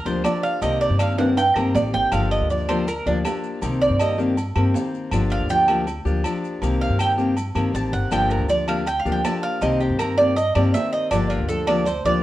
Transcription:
0.05 upright bass D2, steel-string acoustic guitar F3 A#3 D4 G4, cuban tres C5, maracas
0.23 steel-string acoustic guitar F3 D4 G4, cuban tres D5, low timbale, low agogo, claves, maracas
0.43 cuban tres F5, maracas
0.61 upright bass C2, steel-string acoustic guitar C3 D#3 A#3 C4 G4, cuban tres D#5, low agogo, maracas
0.81 cuban tres D5, maracas
0.90 upright bass G2
0.99 steel-string acoustic guitar D#3 A#3 C4 G4, cuban tres F5, low agogo, claves, maracas
1.17 steel-string acoustic guitar D#3 A#3 C4 G4, cuban tres F#5, high timbale, maracas
1.37 cuban tres G5, muted steel-string acoustic guitar stroke, high timbale, low agogo, maracas
1.55 upright bass G2, steel-string acoustic guitar D#3 A#3 C4 G4, cuban tres A#4, low agogo, claves, maracas
1.74 upright bass A1, steel-string acoustic guitar D#3 A#3 C4 G4, cuban tres D5, low timbale, maracas
1.93 upright bass G1, cuban tres G5, low timbale, maracas
2.12 upright bass G1, steel-string acoustic guitar D3 F3 A#3 D4 G4, cuban tres F5, low agogo, claves, maracas
2.31 cuban tres D#5, low agogo, maracas
2.40 upright bass D2
2.50 steel-string acoustic guitar F3 A#3 D4 G4, cuban tres D5, maracas
2.68 steel-string acoustic guitar F3 A#3 D4 G4, cuban tres C5, low agogo, claves, maracas
2.87 cuban tres A#4, muted steel-string acoustic guitar stroke, low agogo, maracas
3.05 upright bass D2, steel-string acoustic guitar F3 A#3 D4 G4, cuban tres D4, maracas
3.25 steel-string acoustic guitar F3 A#3 D4 G4, low timbale, low agogo, claves, maracas
3.44 maracas
3.62 upright bass C2, steel-string acoustic guitar C3 D#3 A#3 C4 G4, low agogo, maracas
3.82 cuban tres D5, maracas
3.90 upright bass G2
3.99 steel-string acoustic guitar D#3 A#3 C4 G4, cuban tres D#5, low agogo, claves, maracas
4.18 steel-string acoustic guitar D#3 A#3 C4 G4, maracas
4.37 muted steel-string acoustic guitar stroke, low agogo, maracas
4.55 upright bass G2, steel-string acoustic guitar D#3 A#3 C4 G4, low agogo, claves, maracas
4.74 steel-string acoustic guitar D#3 A#3 C4 G4, low timbale, maracas
4.94 maracas
5.11 upright bass G1, steel-string acoustic guitar D3 F3 A#3 D4 G4, low agogo, claves, maracas
5.30 cuban tres F5, low agogo, maracas
5.39 upright bass D2
5.49 steel-string acoustic guitar F3 A#3 D4 G4, cuban tres G5, maracas
5.68 steel-string acoustic guitar F3 A#3 D4 G4, low agogo, claves, maracas
5.87 muted steel-string acoustic guitar stroke, low agogo, maracas
6.05 upright bass D2, steel-string acoustic guitar F3 A#3 D4 G4, maracas
6.24 steel-string acoustic guitar F3 A#3 D4 G4, low agogo, claves, maracas
6.44 maracas
6.62 upright bass C2, steel-string acoustic guitar C3 D#3 A#3 C4 G4, low agogo, maracas
6.81 cuban tres F5, maracas
6.90 upright bass G2
6.99 steel-string acoustic guitar D#3 A#3 C4 G4, cuban tres G5, low agogo, claves, maracas
7.18 steel-string acoustic guitar D#3 A#3 C4 G4, maracas
7.37 muted steel-string acoustic guitar stroke, low agogo, maracas
7.55 upright bass G2, steel-string acoustic guitar D#3 A#3 C4 G4, low agogo, claves, maracas
7.73 upright bass A1, steel-string acoustic guitar D#3 A#3 C4 G4, cuban tres A5, maracas
7.93 upright bass G1, cuban tres F#5, maracas
8.11 upright bass G1, steel-string acoustic guitar D3 F3 A#3 D4 G4, cuban tres G5, low agogo, claves, maracas
8.30 cuban tres A#4, low agogo, maracas
8.39 upright bass D2
8.48 steel-string acoustic guitar F3 A#3 D4 G4, cuban tres D5, maracas
8.68 steel-string acoustic guitar F3 A#3 D4 G4, cuban tres F5, low agogo, claves, maracas
8.86 cuban tres G5, muted steel-string acoustic guitar stroke, low agogo, maracas
8.99 cuban tres F5
9.05 upright bass D2, steel-string acoustic guitar F3 A#3 D4 G4, maracas
9.12 cuban tres G5
9.23 steel-string acoustic guitar F3 A#3 D4 G4, cuban tres A5, low timbale, low agogo, claves, maracas
9.43 cuban tres F5, maracas
9.61 upright bass C2, steel-string acoustic guitar C3 D#3 A#3 C4 G4, cuban tres D#5, low agogo, maracas
9.80 cuban tres G4, maracas
9.90 upright bass G2
9.99 steel-string acoustic guitar D#3 A#3 C4 G4, cuban tres A#4, low agogo, claves, maracas
10.18 steel-string acoustic guitar D#3 A#3 C4 G4, cuban tres D5, maracas
10.36 cuban tres D#5, muted steel-string acoustic guitar stroke, low agogo, maracas
10.55 upright bass G2, steel-string acoustic guitar D#3 A#3 C4 G4, cuban tres D5, low agogo, claves, maracas
10.74 steel-string acoustic guitar D#3 A#3 C4 G4, cuban tres E5, low timbale, maracas
10.93 cuban tres D#5, maracas
11.11 upright bass G1, steel-string acoustic guitar D3 F3 A#3 D4 G4, cuban tres D5, low agogo, claves, maracas
11.30 cuban tres F4, low agogo, maracas
11.39 upright bass D2
11.49 steel-string acoustic guitar F3 A#3 D4 G4, cuban tres A4, maracas
11.67 steel-string acoustic guitar F3 A#3 D4 G4, cuban tres D5, low agogo, claves, maracas
11.86 cuban tres C5, muted steel-string acoustic guitar stroke, low agogo, maracas
12.05 upright bass D2, steel-string acoustic guitar F3 A#3 D4 G4, cuban tres D5, maracas

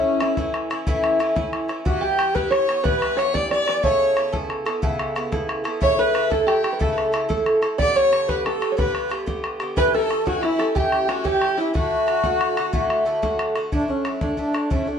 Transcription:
Already playing: bouzouki A2 E3 C#4 E4, five-string banjo C#4, alto flute C#4, fiddle C#4
0.20 bouzouki A2 E3 C#4 E4, five-string banjo E4, bodhran
0.37 bouzouki A2 E3 C#4 E4, bodhran
0.54 bodhran
0.70 bouzouki E3 C#4 E4, bodhran
0.87 bouzouki A2 E3 C#4 E4, bodhran
1.04 bodhran
1.19 bouzouki A2 E3 C#4 E4, bodhran
1.36 bouzouki A2 E3 C#4 E4, bodhran
1.53 bodhran
1.68 bouzouki E3 C#4 E4, bodhran
1.85 bouzouki G2 E3 B3 G4, alto flute F#4, five-string banjo F#4, fiddle F#4, bodhran
2.01 five-string banjo G4, alto flute G4, fiddle G4
2.18 bouzouki G2 E3 B3 G4, bodhran
2.34 bouzouki G2 E3 B3 G4, alto flute B4, five-string banjo B4, fiddle B4, bodhran
2.51 five-string banjo C#5, alto flute C#5, fiddle C#5, bodhran
2.67 bouzouki E3 B3 G4, bodhran
2.83 bouzouki G2 E3 B3 G4, alto flute B4, five-string banjo B4, fiddle B4, bodhran
3.02 bodhran
3.16 bouzouki G2 E3 B3 G4, alto flute C#5, five-string banjo C#5, fiddle C#5, bodhran
3.33 bouzouki G2 E3 B3 G4, alto flute D5, five-string banjo D5, fiddle D5, bodhran
3.49 alto flute D5, fiddle D5, five-string banjo D5, bodhran
3.66 bouzouki E3 B3 G4, five-string banjo D5, bodhran
3.83 bouzouki C#3 B3 E4 A4, alto flute C#5, fiddle C#5, five-string banjo C#5, bodhran
4.16 bouzouki C#3 B3 E4 A4, bodhran
4.32 bouzouki C#3 B3 E4 A4, bodhran
4.50 bodhran
4.65 bouzouki B3 E4 A4, bodhran
4.82 bouzouki C#3 B3 E4 A4, bodhran
4.99 bodhran
5.16 bouzouki C#3 B3 E4 A4, bodhran
5.32 bouzouki C#3 B3 E4 A4, bodhran
5.49 bodhran
5.64 bouzouki B3 E4 A4, bodhran
5.80 bouzouki C#3 A3 E4 A4, alto flute C#5, fiddle C#5, five-string banjo C#5, bodhran
5.98 alto flute B4, fiddle B4, five-string banjo B4
6.14 bouzouki C#3 A3 E4 A4, bodhran
6.30 bouzouki C#3 A3 E4 A4, fiddle A4, alto flute A4, five-string banjo A4, bodhran
6.47 five-string banjo G4, fiddle G4, alto flute G4, bodhran
6.63 bouzouki A3 E4 A4, bodhran
6.72 five-string banjo B4
6.79 bouzouki C#3 A3 E4 A4, alto flute A4, fiddle A4, five-string banjo A4, bodhran
6.92 fiddle B4
6.98 bodhran
7.02 fiddle A4
7.12 bouzouki C#3 A3 E4 A4, bodhran
7.29 bouzouki C#3 A3 E4 A4, bodhran
7.46 bodhran
7.62 bouzouki A3 E4 A4, bodhran
7.78 bouzouki G2 D3 B3 G4, five-string banjo D5, fiddle D5, alto flute D5, bodhran
7.95 alto flute C#5, fiddle C#5, five-string banjo C#5
8.11 bouzouki G2 D3 B3 G4, bodhran
8.28 bouzouki G2 D3 B3 G4, alto flute B4, five-string banjo B4, fiddle B4, bodhran
8.45 alto flute A4, fiddle A4, five-string banjo A4, bodhran
8.60 bouzouki D3 B3 G4, bodhran
8.72 five-string banjo C#5
8.77 bouzouki G2 D3 B3 G4, fiddle B4, alto flute B4, five-string banjo B4, bodhran
8.95 bodhran
9.09 bouzouki G2 D3 B3 G4, bodhran
9.26 bouzouki G2 D3 B3 G4, bodhran
9.44 bodhran
9.60 bouzouki D3 B3 G4, bodhran
9.76 bouzouki A2 E3 C#4 G4, fiddle B4, alto flute B4, five-string banjo B4, bodhran
9.94 fiddle A4, alto flute A4, five-string banjo A4
10.09 bouzouki A2 E3 C#4 G4, bodhran
10.25 bouzouki A2 E3 C#4 G4, fiddle F#4, five-string banjo F#4, alto flute F#4, bodhran
10.41 fiddle E4, five-string banjo E4, alto flute E4, bodhran
10.59 bouzouki E3 C#4 G4, five-string banjo A4, alto flute A4, bodhran
10.75 bouzouki A2 E3 C#4 G4, five-string banjo G4, fiddle G4, alto flute G4, bodhran
10.92 bodhran
11.08 bouzouki A2 E3 C#4 G4, fiddle F#4, five-string banjo F#4, alto flute F#4, bodhran
11.24 bouzouki A2 E3 C#4 G4, five-string banjo G4, fiddle G4, alto flute G4, bodhran
11.42 bodhran
11.57 bouzouki E3 C#4 G4, five-string banjo E4, fiddle E4, alto flute E4
11.74 bouzouki A2 D3 A3 F#4, fiddle F#4, five-string banjo F#4, alto flute F#4, bodhran
12.07 bouzouki A2 D3 A3, bodhran
12.24 bouzouki A2 D3 A3 F#4, bodhran
12.41 bodhran
12.57 bouzouki D3 A3 F#4, bodhran
12.73 bouzouki A2 D3 A3 F#4, bodhran
12.90 bodhran
13.05 bouzouki A2 D3 A3 F#4
13.22 bouzouki A2 D3 A3 F#4, bodhran
13.39 bodhran
13.55 bouzouki D3 A3 F#4, bodhran
13.72 bouzouki A2 F#3 A3 D4, alto flute D4, bodhran
13.88 bouzouki F#3 A3 D4, alto flute C#4, bodhran
14.05 bouzouki A2 F#3 A3 D4, bodhran
14.21 bouzouki A2 F#3 A3 D4, alto flute D4, bodhran
14.37 bouzouki A2 F#3 A3 D4, alto flute D4, bodhran
14.53 bouzouki F#3 A3 D4, bodhran
14.70 bouzouki A2 F#3 A3 D4, alto flute C#4, bodhran
14.87 bouzouki F#3 A3 D4, alto flute D4

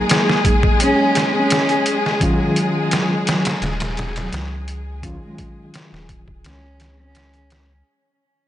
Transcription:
Already playing: reed electric piano F#3 A#3 D#4 G#4, string section G#3 G#4
0.09 snare, closed hi-hat
0.30 snare
0.45 kick, closed hi-hat
0.63 kick
0.80 cello C#4, closed hi-hat
1.15 snare, closed hi-hat
1.36 cello C#4
1.50 snare, closed hi-hat
1.69 closed hi-hat
1.86 closed hi-hat
2.06 snare
2.20 reed electric piano D#3 F#3 C#4 F4, cello F#3, kick, closed hi-hat
2.56 cello F#3, closed hi-hat
2.91 snare, closed hi-hat
3.27 cello F#3, snare, closed hi-hat
3.45 snare, closed hi-hat
3.62 analog synth bass D#1, snare, closed hi-hat
3.80 snare, closed hi-hat
3.97 snare, closed hi-hat
4.16 cello F#3, snare, closed hi-hat
4.33 analog synth bass C#2, snare, closed hi-hat
4.68 closed hi-hat
5.02 reed electric piano D#3 F#3 C#4 F4, kick, closed hi-hat
5.24 cello G#3
5.38 kick, closed hi-hat
5.74 snare, closed hi-hat
5.93 analog synth bass D#1, snare
6.09 kick, closed hi-hat
6.28 kick
6.44 analog synth bass C#2, cello C#4, snare, closed hi-hat
6.80 snare, closed hi-hat
7.00 cello C#4
7.15 snare, closed hi-hat
7.34 closed hi-hat
7.50 snare, closed hi-hat

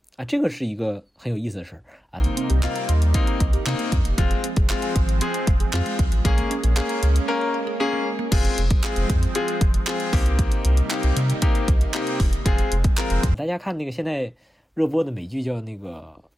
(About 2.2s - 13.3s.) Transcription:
Already playing: analog synth pad C3 G3 A#3 D#4, grand piano A#3 C4 D#4
2.24 synth arpeggio sound A#3, closed hi-hat
2.37 synth arpeggio sound C4, closed hi-hat
2.50 sub bass C2, synth arpeggio sound G4, closed hi-hat
2.63 grand piano A#3 C4 F4, synth arpeggio sound D#5, clap, closed hi-hat
2.76 synth arpeggio sound A#5, closed hi-hat
2.89 sub bass D#2, synth arpeggio sound C6, closed hi-hat
3.02 closed hi-hat
3.14 grand piano A#3 C4 D#4, synth arpeggio sound C6, kick, closed hi-hat
3.27 synth arpeggio sound A#5, closed hi-hat
3.40 sub bass C2, synth arpeggio sound D#5, kick, closed hi-hat
3.53 synth arpeggio sound G4, closed hi-hat
3.66 sub bass C3, grand piano A#3 C4 D#4, synth arpeggio sound C4, clap, closed hi-hat
3.79 synth arpeggio sound A#3, closed hi-hat
3.92 sub bass F2, kick, closed hi-hat
4.05 sub bass E1, synth arpeggio sound A#3, closed hi-hat
4.18 sub bass F1, analog synth pad F3 G#3 C4, synth arpeggio sound F3, grand piano G#3 C4 F4, kick, closed hi-hat
4.31 synth arpeggio sound G#3, closed hi-hat
4.44 synth arpeggio sound C4, closed hi-hat
4.56 sub bass F1, synth arpeggio sound G#4, kick, closed hi-hat
4.69 grand piano G#3 C4 F4, synth arpeggio sound F5, clap, closed hi-hat
4.82 synth arpeggio sound G#5, closed hi-hat
4.95 sub bass G#1, synth arpeggio sound C6, kick, closed hi-hat
5.09 closed hi-hat
5.21 grand piano G#3 C4 G#4, synth arpeggio sound C6, closed hi-hat
5.34 synth arpeggio sound G#5, closed hi-hat
5.47 sub bass F1, synth arpeggio sound F5, kick, closed hi-hat
5.60 synth arpeggio sound G#4, closed hi-hat
5.73 sub bass F2, grand piano G#3 C4 F4, synth arpeggio sound C4, clap, closed hi-hat
5.86 synth arpeggio sound G#3, closed hi-hat
5.99 sub bass C2, kick, closed hi-hat
6.12 sub bass A1, synth arpeggio sound G#3, closed hi-hat
6.25 sub bass A#1, synth arpeggio sound F3, grand piano A#3 C#4 G#4, analog synth pad A#3 C#4, kick, closed hi-hat
6.38 synth arpeggio sound A#3, closed hi-hat
6.51 synth arpeggio sound C#4, closed hi-hat
6.64 sub bass A#1, synth arpeggio sound G#4, closed hi-hat
6.76 grand piano A#3 C#4 G#4, synth arpeggio sound F5, clap, closed hi-hat
6.89 synth arpeggio sound A#5, closed hi-hat
7.02 sub bass C#2, synth arpeggio sound C#6, closed hi-hat
7.16 closed hi-hat
7.28 grand piano A#3 C#4 A#4, synth arpeggio sound C#6
7.41 synth arpeggio sound A#5
7.54 synth arpeggio sound F5
7.67 synth arpeggio sound G#4
7.80 grand piano A#3 C#4 G#4, synth arpeggio sound C#4
7.93 synth arpeggio sound A#3
8.19 synth arpeggio sound A#3
8.32 sub bass F1, analog synth pad F3 G#3 C4, grand piano G#3 C4 F4 G#4, kick, closed hi-hat, crash
8.45 closed hi-hat
8.58 sub bass F1, closed hi-hat
8.70 kick, closed hi-hat
8.83 grand piano G#3 C4 F4 G#4, clap, closed hi-hat
8.96 sub bass F1, closed hi-hat
9.10 sub bass F2, kick, closed hi-hat
9.23 closed hi-hat
9.35 grand piano G#3 C4 F4 G#4, closed hi-hat
9.48 closed hi-hat
9.61 sub bass F1, kick, closed hi-hat
9.74 closed hi-hat
9.87 grand piano G#3 C4 F4 G#4, clap, closed hi-hat
10.00 closed hi-hat
10.13 sub bass C2, analog synth pad C3 G3 A#3 D#4, grand piano A#3 C4 D#4 G4, kick, open hi-hat
10.26 closed hi-hat
10.39 kick, closed hi-hat
10.52 closed hi-hat
10.65 sub bass C2, closed hi-hat
10.77 closed hi-hat
10.90 grand piano A#3 C4 D#4 G4, clap, closed hi-hat
11.03 sub bass C2, closed hi-hat
11.16 sub bass C3, closed hi-hat
11.30 closed hi-hat
11.42 grand piano A#3 C4 D#4 G4, kick, closed hi-hat
11.55 closed hi-hat
11.68 sub bass C2, kick, closed hi-hat
11.81 closed hi-hat
11.94 grand piano A#3 C4 D#4 G4, clap, closed hi-hat
12.07 closed hi-hat
12.20 sub bass E1, kick, open hi-hat
12.33 closed hi-hat
12.45 sub bass F1, analog synth pad F3 G#3 C4, grand piano G#3 C4 F4 G#4, kick, closed hi-hat
12.58 closed hi-hat
12.72 sub bass F1, closed hi-hat
12.84 kick, closed hi-hat
12.97 grand piano G#3 C4 F4 A#4, clap, closed hi-hat
13.10 sub bass F1, closed hi-hat
13.23 sub bass F2, kick, closed hi-hat

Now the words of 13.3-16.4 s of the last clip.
大家看那个现在热播的美剧叫那个